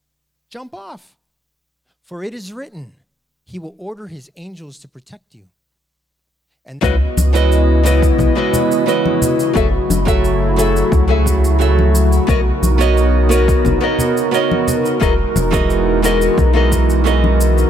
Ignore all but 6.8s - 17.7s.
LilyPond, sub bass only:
\new Staff \with { instrumentName = "Sub bass" } { \clef bass \time 4/4 \key cis \dorian \tempo 4 = 88 cis,8 cis,4. b,,8 r4. | fis,,8 fis,,4. cis,2 | b,,8 b,,4. fis,,8 r4. | e,,8 e,,4. b,,2 | }